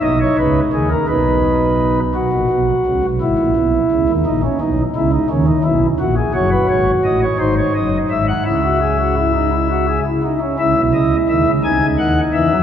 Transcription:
<<
  \new Staff \with { instrumentName = "Pipe organ" } { \time 6/8 \key b \major \tempo 4. = 57 << { dis''16 cis''16 b'8 gis'16 ais'16 b'4. | r2. | r2. | \key cis \minor cis''16 b'16 cis''8 dis''16 cis''16 bis'16 cis''16 dis''8 e''16 fis''16 |
e''2~ e''8 r8 | e''8 dis''8 e''8 gis''8 fis''8 e''8 | } \\ { dis'4. dis'4. | fis'4. e'4. | dis'16 cis'16 dis'8 e'16 dis'16 cis'16 dis'16 e'8 fis'16 gis'16 | fis'4. dis'4. |
e'16 fis'16 gis'16 fis'16 e'16 dis'16 e'16 fis'16 gis'16 e'16 dis'16 cis'16 | e'4. dis'4. | } >> }
  \new Staff \with { instrumentName = "Pipe organ" } { \clef bass \time 6/8 \key b \major <b,, b,>8 <cis, cis>8 <dis, dis>8 <b,, b,>4. | <b,, b,>16 <ais,, ais,>16 <b,, b,>8 <cis, cis>16 <b,, b,>16 <gis,, gis,>16 <ais,, ais,>16 <b,, b,>8 <cis, cis>16 <dis, dis>16 | <ais,, ais,>8 <b,, b,>8 <cis, cis>8 <dis, dis>8 <b,, b,>8 <ais,, ais,>8 | \key cis \minor <fis,, fis,>8 <gis,, gis,>8 <a,, a,>8 <gis,, gis,>8 <fis,, fis,>8 <gis,, gis,>8 |
<cis, cis>2~ <cis, cis>8 r8 | <cis, cis>16 <b,, b,>16 <cis, cis>8 <dis, dis>16 <cis, cis>16 <bis,, bis,>16 <cis, cis>16 <dis, dis>8 <e, e>16 <fis, fis>16 | }
>>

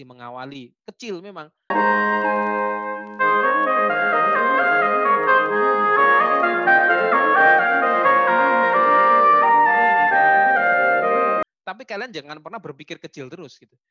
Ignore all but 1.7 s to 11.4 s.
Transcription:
<<
  \new Staff \with { instrumentName = "Oboe" } { \time 3/4 \key aes \major \tempo 4 = 130 c''4 c''4. r8 | c''8 des''8 ees''8 f''8 ees''8 c''8 | f''8 ees''8 des''8 c''8 aes'4 | des''8 ees''8 f''8 g''8 f''8 des''8 |
g''8 f''8 ees''8 des''8 bes'4 | \key g \minor d''4. bes''8 a''4 | g''4 f''4 ees''4 | }
  \new Staff \with { instrumentName = "Flute" } { \time 3/4 \key aes \major bes''4 aes''4 r4 | aes'8 bes'8 c''8 des''8 bes'8 aes'8 | des''8 c''8 bes'8 aes'8 ees'4 | bes'8 c''8 des''8 ees''8 c''8 bes'8 |
ees''8 des''8 c''8 bes'8 f'4 | \key g \minor bes'4. g''8 f''4 | ees''4 d''4 c''4 | }
  \new Staff \with { instrumentName = "Clarinet" } { \time 3/4 \key aes \major ees'4 ees'4. r8 | r4 c''2 | aes'2.~ | aes'4 f'4 a'4 |
bes'4 c''2~ | \key g \minor c''4 bes'4. r8 | g'4 c''4 bes'4 | }
  \new Staff \with { instrumentName = "French horn" } { \clef bass \time 3/4 \key aes \major aes4 aes4. r8 | ees16 aes16 c'16 ees'16 c'16 aes16 ees16 aes16 ees16 g16 bes16 des'16 | c16 ees16 aes16 c'16 aes16 ees16 c16 ees16 aes16 c'16 aes16 ees16 | des16 f16 bes16 des'16 bes16 f16 des16 f16 f16 a16 c'16 ees'16 |
des16 f16 bes16 des'16 bes16 f16 des16 f16 bes16 des'16 bes16 f16 | \key g \minor bes,16 d16 g16 bes16 g16 d16 bes,16 d16 g16 bes16 g16 d16 | c16 ees16 g16 c'16 g16 ees16 c16 ees16 g16 c'16 g16 ees16 | }
  \new Staff \with { instrumentName = "Bassoon" } { \clef bass \time 3/4 \key aes \major aes,2~ aes,8 r8 | aes,2 ees,4 | aes,2. | bes,2 f,4 |
bes,2. | \key g \minor g,2~ g,8 r8 | ees,2. | }
>>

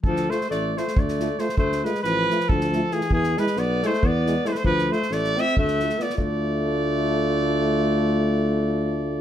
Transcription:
<<
  \new Staff \with { instrumentName = "Trumpet" } { \time 7/8 \tempo 4 = 137 a'8 c''8 d''8 c''8 d''4 c''8 | c''8 b'8 b'4 a'4 gis'8 | gis'8 b'8 d''8 c''8 d''4 c''32 b'32 c''16 | b'8 c''8 d''8 e''8 e''4 d''8 |
d''2.~ d''8~ | d''2.~ d''8 | }
  \new Staff \with { instrumentName = "French horn" } { \time 7/8 r8 f'8 r8 f'8 r8 f'8 f'8 | r8 f'8 r8 f'8 r8 f'8 f'8 | r8 e'8 r8 e'8 r8 e'8 e'8 | r8 f'8 r8 f'8 r8 f'8 f'8 |
f'2.~ f'8~ | f'2.~ f'8 | }
  \new Staff \with { instrumentName = "Alto saxophone" } { \time 7/8 f8 a8 a8 a8 a4 a8 | a8 gis8 f4 f4 e8 | e8 gis8 b8 a8 b4 a32 gis32 a16 | f8 a8 a8 c'8 a4 b8 |
a2.~ a8~ | a2.~ a8 | }
  \new Staff \with { instrumentName = "Euphonium" } { \time 7/8 r8 a8 r8 a8 r8 a8 a8 | r8 a8 r8 a8 r8 a8 a8 | r8 gis8 r8 gis8 r8 gis8 gis8 | r8 a8 r8 a8 r8 a8 a8 |
a2.~ a8~ | a2.~ a8 | }
  \new Staff \with { instrumentName = "Tuba" } { \clef bass \time 7/8 d,4 a,,4 d,4. | d,4 a,,4 d,4. | e,4 b,,4 e,4. | d,4 a,,4 d,4. |
d,2.~ d,8~ | d,2.~ d,8 | }
  \new DrumStaff \with { instrumentName = "Drums" } \drummode { \time 7/8 bd16 sn16 sn16 sn16 sn8 sn16 sn16 bd16 sn16 sn8 sn16 sn16 | bd16 sn16 sn16 sn16 sn8 sn16 sn16 bd16 sn16 sn8 sn16 sn16 | bd16 sn16 sn16 sn16 sn8 sn16 sn16 bd8 sn8 sn16 sn16 | bd16 sn16 sn16 sn16 sn16 sn16 sn16 sn16 bd16 sn16 sn16 sn16 sn16 sn16 |
bd4 r4 r4. | r4 r4 r4. | }
>>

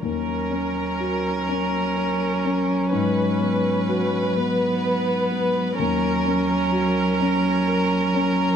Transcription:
<<
  \new Staff \with { instrumentName = "Violin section" } { \time 6/8 \key ees \minor \tempo 4. = 42 bes'2. | ces''2. | bes'2. | }
  \new Staff \with { instrumentName = "Grand piano" } { \time 6/8 \key ees \minor ees,8 des'8 ges'8 des'8 bes'8 des'8 | aes,8 ces'8 ges'8 ces'8 ces''8 ces'8 | ees,8 des'8 ges'8 des'8 bes'8 des'8 | }
  \new Staff \with { instrumentName = "Viola" } { \time 6/8 \key ees \minor des'2.~ | des'4. ces'4. | des'2. | }
  \new Staff \with { instrumentName = "Cello" } { \clef bass \time 6/8 \key ees \minor ges2.~ | ges2. | ges2. | }
>>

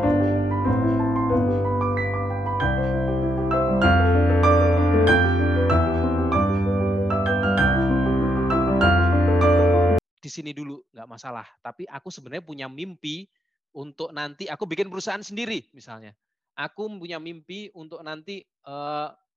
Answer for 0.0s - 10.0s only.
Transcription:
\new Staff \with { instrumentName = "Grand piano" } { \time 2/4 \key c \major \tempo 4 = 96 << { d'4 c'4 | b4. r8 | <g'' g'''>4. <e'' e'''>8 | <f'' f'''>4 <d'' d'''>4 |
<g'' g'''>4 <e'' e'''>4 | <d'' d'''>4 r16 <e'' e'''>16 <g'' g'''>16 <f'' f'''>16 | <g'' g'''>4. <e'' e'''>8 | <f'' f'''>4 <d'' d'''>4 | } \\ { g,,16 g'16 d''16 b''16 a,,16 e'16 a''16 c'''16 | g,,16 g'16 b''16 d'''16 b'''16 d'''16 g''16 b''16 | c,16 c''16 e'16 g'16 e'16 g'16 c''16 g16 | f,16 a'16 d'16 a'16 d'16 a'16 d'16 a16 |
f,16 g'16 d'16 b'16 e,16 g'16 c'16 g'16 | g,16 g'16 b16 g'16 b16 g'16 b16 g16 | c,16 e'16 c'16 g'16 c'16 g'16 e'16 g16 | f,16 f'16 d'16 a'16 d'16 a'16 f'16 a16 | } >> }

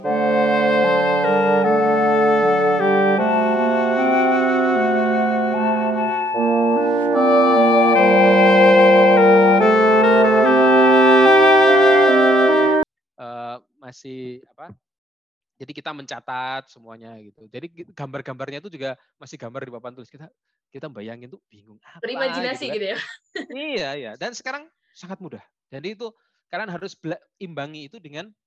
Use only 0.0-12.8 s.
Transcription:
<<
  \new Staff \with { instrumentName = "Flute" } { \time 4/4 \key g \minor \tempo 4 = 75 fis''4 a''4 fis''4 fis''8 g''8 | a''8 a''8 g''8 fis''4. a''8 a''8~ | a''8 r8 g''2 g''4 | a''4 a''4 g''8 f''8 ees''4 | }
  \new Staff \with { instrumentName = "French horn" } { \time 4/4 \key g \minor c''4. bes'8 a'4. g'8 | fis'1 | r4 d''4 c''4. bes'8 | a'8 bes'16 a'16 g'2. | }
  \new Staff \with { instrumentName = "Oboe" } { \time 4/4 \key g \minor c''4. bes'8 a'4. g'8 | fis'1 | r4 d''4 c''4. bes'8 | a'8 bes'16 a'16 g'2. | }
  \new Staff \with { instrumentName = "Clarinet" } { \time 4/4 \key g \minor a4 fis8 g8 a4 fis8 g8 | a8 bes8 c'4 a4 a8 r8 | bes8 d'8 c'8 bes8 g4 g4 | a4 c'4 ees'8 d'8 c'8 ees'8 | }
  \new Staff \with { instrumentName = "Bassoon" } { \clef bass \time 4/4 \key g \minor d1 | c2.~ c8 r8 | bes,1 | c2.~ c8 r8 | }
>>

